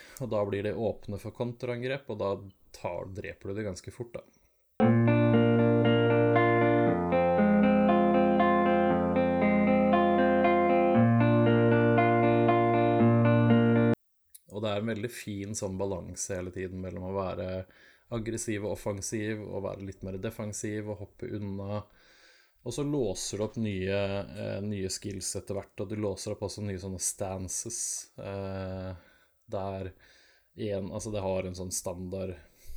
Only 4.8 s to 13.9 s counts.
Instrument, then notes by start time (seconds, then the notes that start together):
clean electric guitar
4.82 A#2
5.08 D4
5.34 A#3
5.59 D4
5.85 A#3
6.10 D4
6.36 F4
6.61 D4
6.87 F2
7.12 C4
7.38 G#3
7.63 C4
7.89 F4
8.14 C4
8.40 F4
8.66 C4
8.90 F2
9.16 C4
9.42 G#3
9.67 C4
9.93 F4
10.18 C4
10.44 F4
10.69 C4
10.95 A#2
11.20 D4
11.46 A#3
11.71 D4
11.98 F4
12.23 D4
12.48 F4
12.74 D4
13.00 A#2
13.25 D4
13.50 A#3
13.76 D4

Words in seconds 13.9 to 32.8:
Og det er en veldig fin sånn balanse hele tiden mellom å være aggressiv og offensiv, og være litt mer defensiv og hoppe unna. Og så låser du opp nye, eh, nye skills etter hvert, og du låser opp også nye sånne stances, eh, der en, altså det har en sånn standard